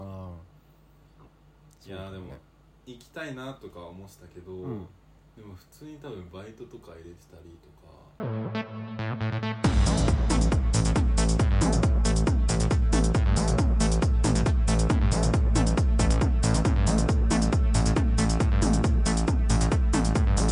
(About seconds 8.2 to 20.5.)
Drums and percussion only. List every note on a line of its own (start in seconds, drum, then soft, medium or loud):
9.64 kick loud
9.64 closed hi-hat medium
9.64 mid tom medium
9.64 crash loud
9.64 shaker soft
9.86 open hi-hat loud
9.86 shaker medium
9.98 closed hi-hat medium
9.98 shaker soft
10.08 kick loud
10.08 closed hi-hat medium
10.08 shaker soft
10.30 open hi-hat loud
10.30 mid tom loud
10.30 shaker medium
10.41 closed hi-hat medium
10.41 shaker soft
10.52 kick loud
10.52 closed hi-hat medium
10.52 shaker soft
10.74 open hi-hat loud
10.74 shaker medium
10.85 closed hi-hat medium
10.85 shaker soft
10.96 kick loud
10.96 closed hi-hat medium
10.96 mid tom loud
10.96 shaker soft
11.18 open hi-hat loud
11.18 shaker medium
11.29 closed hi-hat medium
11.29 shaker soft
11.39 kick loud
11.39 closed hi-hat medium
11.39 shaker soft
11.61 open hi-hat loud
11.61 mid tom medium
11.61 shaker medium
11.73 closed hi-hat medium
11.73 shaker soft
11.83 kick loud
11.83 closed hi-hat medium
11.83 shaker soft
12.05 open hi-hat loud
12.05 shaker medium
12.16 closed hi-hat medium
12.16 shaker soft
12.27 kick loud
12.27 closed hi-hat medium
12.27 mid tom medium
12.27 shaker soft
12.49 open hi-hat loud
12.49 shaker medium
12.60 closed hi-hat medium
12.60 shaker soft
12.71 kick loud
12.71 closed hi-hat medium
12.71 shaker soft
12.93 open hi-hat loud
12.93 mid tom medium
12.93 shaker medium
13.04 closed hi-hat medium
13.04 shaker soft
13.15 kick loud
13.15 closed hi-hat medium
13.15 shaker soft
13.37 open hi-hat loud
13.37 shaker medium
13.48 closed hi-hat medium
13.48 shaker soft
13.58 kick loud
13.58 closed hi-hat medium
13.58 mid tom medium
13.58 shaker soft
13.80 open hi-hat loud
13.80 shaker medium
13.92 closed hi-hat medium
13.92 shaker soft
14.02 kick loud
14.02 closed hi-hat medium
14.02 shaker soft
14.24 open hi-hat loud
14.24 mid tom medium
14.24 shaker medium
14.35 closed hi-hat medium
14.35 shaker soft
14.46 kick loud
14.46 closed hi-hat medium
14.46 shaker soft
14.68 open hi-hat loud
14.68 shaker medium
14.79 closed hi-hat medium
14.79 shaker soft
14.90 kick loud
14.90 closed hi-hat medium
14.90 mid tom medium
14.90 shaker soft
15.12 open hi-hat loud
15.12 shaker medium
15.23 closed hi-hat medium
15.23 shaker soft
15.34 kick loud
15.34 closed hi-hat medium
15.34 shaker soft
15.56 open hi-hat loud
15.56 mid tom medium
15.56 shaker medium
15.67 closed hi-hat medium
15.67 shaker soft
15.77 kick loud
15.77 closed hi-hat medium
15.77 shaker soft
15.99 kick medium
15.99 open hi-hat loud
15.99 shaker medium
16.11 closed hi-hat medium
16.11 shaker soft
16.21 kick loud
16.21 closed hi-hat medium
16.21 mid tom medium
16.21 shaker soft
16.43 open hi-hat loud
16.43 shaker medium
16.54 closed hi-hat medium
16.54 shaker soft
16.65 kick loud
16.65 closed hi-hat medium
16.65 mid tom loud
16.65 shaker soft
16.87 open hi-hat loud
16.87 shaker medium
16.98 closed hi-hat medium
16.98 shaker soft
17.09 kick loud
17.09 closed hi-hat medium
17.09 shaker soft
17.31 open hi-hat loud
17.31 mid tom medium
17.31 shaker medium
17.42 closed hi-hat medium
17.42 shaker soft
17.53 kick loud
17.53 closed hi-hat medium
17.53 shaker soft
17.75 open hi-hat loud
17.75 shaker medium
17.86 closed hi-hat medium
17.86 shaker soft
17.96 kick loud
17.96 closed hi-hat medium
17.96 mid tom loud
17.96 shaker soft
18.18 open hi-hat loud
18.18 shaker medium
18.30 closed hi-hat medium
18.30 shaker soft
18.40 kick loud
18.40 closed hi-hat medium
18.40 shaker soft
18.62 open hi-hat loud
18.62 mid tom loud
18.62 shaker medium
18.73 closed hi-hat medium
18.73 shaker soft
18.84 kick loud
18.84 closed hi-hat medium
18.84 shaker soft
19.06 open hi-hat loud
19.06 shaker medium
19.17 closed hi-hat medium
19.17 shaker soft
19.28 kick loud
19.28 closed hi-hat medium
19.28 mid tom medium
19.28 shaker soft
19.50 open hi-hat loud
19.50 shaker medium
19.61 closed hi-hat medium
19.61 shaker soft
19.72 kick loud
19.72 closed hi-hat medium
19.72 shaker soft
19.93 open hi-hat loud
19.93 mid tom loud
19.93 shaker medium
20.05 closed hi-hat medium
20.05 shaker soft
20.15 kick loud
20.15 closed hi-hat medium
20.15 shaker soft
20.37 open hi-hat loud
20.37 shaker medium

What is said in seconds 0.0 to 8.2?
ああ。いやーでも行きたいなとか思ってたけど、うん。でも普通に多分バイトとか入れてたりとか